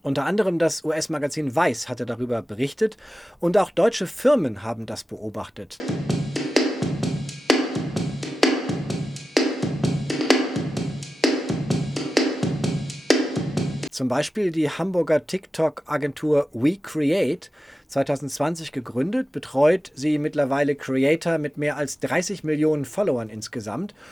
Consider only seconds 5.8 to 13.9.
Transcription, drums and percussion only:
5.88 kick medium
5.88 ride medium
6.10 kick loud
6.10 ride medium
6.36 snare soft
6.36 ride medium
6.56 snare loud
6.56 ride medium
6.82 kick loud
6.82 ride medium
7.03 kick medium
7.03 ride medium
7.29 ride medium
7.50 snare loud
7.50 ride medium
7.75 kick medium
7.75 ride medium
7.96 kick loud
7.96 ride medium
8.23 snare soft
8.23 ride medium
8.43 snare loud
8.43 ride medium
8.69 kick loud
8.69 ride medium
8.90 kick medium
8.90 ride medium
9.16 ride medium
9.37 snare loud
9.37 ride medium
9.63 kick medium
9.63 ride medium
9.84 kick loud
9.84 ride medium
10.10 snare soft
10.10 ride medium
10.21 snare soft
10.30 snare loud
10.30 ride medium
10.56 kick medium
10.56 ride medium
10.77 kick medium
10.77 ride medium
11.03 ride medium
11.24 snare loud
11.24 ride medium
11.49 kick medium
11.49 ride medium
11.70 kick loud
11.70 ride medium
11.96 snare soft
11.96 ride medium
12.17 snare loud
12.17 ride medium
12.43 kick loud
12.43 ride medium
12.64 kick medium
12.64 ride medium
12.90 ride medium
13.10 snare loud
13.10 ride medium
13.36 kick medium
13.36 ride medium
13.57 kick loud
13.57 ride medium
13.83 snare soft
13.83 ride medium

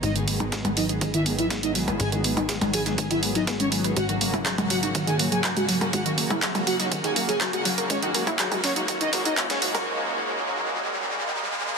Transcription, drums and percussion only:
0.03 kick loud
0.03 closed hi-hat medium
0.03 ride medium
0.16 closed hi-hat soft
0.28 open hi-hat loud
0.28 ride medium
0.40 closed hi-hat soft
0.40 percussion blips medium
0.52 kick loud
0.52 snare loud
0.52 closed hi-hat medium
0.52 ride medium
0.65 closed hi-hat soft
0.65 percussion blips medium
0.77 open hi-hat loud
0.77 ride medium
0.89 closed hi-hat soft
1.01 kick loud
1.01 closed hi-hat medium
1.01 ride medium
1.14 closed hi-hat soft
1.26 open hi-hat loud
1.26 ride medium
1.39 closed hi-hat soft
1.50 kick loud
1.50 snare loud
1.50 closed hi-hat soft
1.50 ride medium
1.63 closed hi-hat soft
1.75 open hi-hat medium
1.75 open hi-hat loud
1.88 closed hi-hat soft
1.88 percussion blips medium
2.00 kick loud
2.00 closed hi-hat medium
2.00 ride medium
2.12 closed hi-hat soft
2.24 open hi-hat loud
2.24 ride medium
2.37 closed hi-hat soft
2.37 percussion blips medium
2.49 kick loud
2.49 snare loud
2.49 closed hi-hat medium
2.49 ride medium
2.61 closed hi-hat soft
2.61 ride soft
2.61 percussion blips medium
2.73 open hi-hat loud
2.73 ride medium
2.86 snare soft
2.86 closed hi-hat soft
2.98 kick loud
2.98 closed hi-hat medium
2.98 ride medium
3.11 closed hi-hat soft
3.11 ride soft
3.23 open hi-hat loud
3.23 ride medium
3.35 closed hi-hat soft
3.35 ride soft
3.47 kick loud
3.47 snare loud
3.47 closed hi-hat soft
3.47 ride medium
3.60 closed hi-hat soft
3.72 open hi-hat loud
3.72 ride medium
3.84 closed hi-hat soft
3.96 kick loud
3.96 closed hi-hat medium
3.96 ride medium
4.09 closed hi-hat soft
4.21 open hi-hat loud
4.21 ride medium
4.34 closed hi-hat soft
4.34 percussion blips medium
4.46 kick loud
4.46 snare loud
4.46 clap loud
4.46 closed hi-hat medium
4.46 ride medium
4.58 closed hi-hat soft
4.58 percussion blips medium
4.70 open hi-hat loud
4.70 ride medium
4.83 closed hi-hat soft
4.95 kick loud
4.95 closed hi-hat medium
4.95 ride medium
5.07 closed hi-hat soft
5.19 open hi-hat loud
5.19 ride medium
5.32 closed hi-hat soft
5.44 kick loud
5.44 snare loud
5.44 clap loud
5.44 closed hi-hat soft
5.44 ride medium
5.57 closed hi-hat soft
5.69 open hi-hat medium
5.69 open hi-hat loud
5.81 closed hi-hat soft
5.81 percussion blips medium
5.93 kick loud
5.93 closed hi-hat medium
5.93 ride medium
6.06 closed hi-hat soft
6.18 open hi-hat loud
6.18 ride medium
6.30 closed hi-hat soft
6.30 percussion blips medium
6.42 kick loud
6.42 snare loud
6.42 clap loud
6.42 closed hi-hat medium
6.42 ride medium
6.55 closed hi-hat soft
6.55 ride soft
6.55 percussion blips medium
6.67 open hi-hat loud
6.67 ride medium
6.80 snare soft
6.80 closed hi-hat soft
6.92 kick loud
6.92 closed hi-hat medium
6.92 ride medium
7.04 closed hi-hat soft
7.04 ride soft
7.16 open hi-hat loud
7.16 ride medium
7.29 closed hi-hat soft
7.29 ride soft
7.41 kick loud
7.41 snare loud
7.41 clap loud
7.41 closed hi-hat soft
7.41 ride medium
7.53 closed hi-hat soft
7.65 open hi-hat loud
7.65 ride medium
7.78 closed hi-hat soft
7.90 kick loud
7.90 closed hi-hat medium
7.90 ride medium
8.03 closed hi-hat soft
8.15 open hi-hat loud
8.15 ride medium
8.27 closed hi-hat soft
8.27 percussion blips medium
8.39 kick loud
8.39 snare loud
8.39 clap loud
8.39 closed hi-hat medium
8.39 ride medium
8.52 closed hi-hat soft
8.52 percussion blips medium
8.64 snare loud
8.64 open hi-hat loud
8.64 ride medium
8.76 closed hi-hat soft
8.88 kick loud
8.88 closed hi-hat medium
8.88 ride medium
9.01 closed hi-hat soft
9.13 snare loud
9.13 open hi-hat loud
9.13 ride medium
9.25 closed hi-hat soft
9.37 kick loud
9.37 clap loud
9.37 closed hi-hat medium
9.37 open hi-hat medium
9.50 snare loud
9.50 closed hi-hat soft
9.50 ride medium
9.62 open hi-hat loud
9.75 closed hi-hat soft
9.75 open hi-hat medium
9.75 percussion blips medium

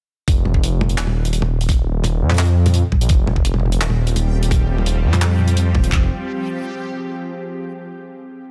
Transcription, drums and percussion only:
0.28 kick loud
0.28 closed hi-hat loud
0.45 mid tom medium
0.54 kick medium
0.64 closed hi-hat medium
0.81 mid tom medium
0.89 closed hi-hat medium
0.98 clap loud
0.98 closed hi-hat loud
1.07 mid tom medium
1.25 closed hi-hat medium
1.33 closed hi-hat medium
1.42 mid tom medium
1.61 closed hi-hat medium
1.69 kick loud
1.69 closed hi-hat medium
1.69 mid tom medium
2.04 closed hi-hat medium
2.04 mid tom medium
2.30 clap soft
2.30 closed hi-hat soft
2.30 mid tom medium
2.34 closed hi-hat soft
2.37 clap loud
2.37 closed hi-hat soft
2.39 closed hi-hat medium
2.39 closed hi-hat soft
2.43 closed hi-hat soft
2.45 closed hi-hat soft
2.66 closed hi-hat medium
2.66 mid tom medium
2.74 closed hi-hat medium
2.92 kick medium
2.92 mid tom medium
3.01 closed hi-hat medium
3.09 kick loud
3.09 closed hi-hat medium
3.27 mid tom medium
3.36 kick medium
3.45 closed hi-hat medium
3.54 mid tom soft
3.60 mid tom soft
3.66 mid tom soft
3.72 closed hi-hat medium
3.81 clap loud
3.81 closed hi-hat medium
3.90 mid tom medium
4.07 closed hi-hat medium
4.16 closed hi-hat medium
4.16 mid tom soft
4.43 closed hi-hat medium
4.51 kick loud
4.51 closed hi-hat medium
4.51 mid tom medium
4.78 mid tom soft
4.86 closed hi-hat medium
5.13 clap soft
5.13 closed hi-hat medium
5.13 mid tom medium
5.22 clap loud
5.22 closed hi-hat medium
5.39 mid tom medium
5.48 closed hi-hat medium
5.57 closed hi-hat medium
5.75 kick medium
5.75 mid tom medium
5.84 closed hi-hat soft
5.92 kick loud
5.92 clap medium
5.92 floor tom loud

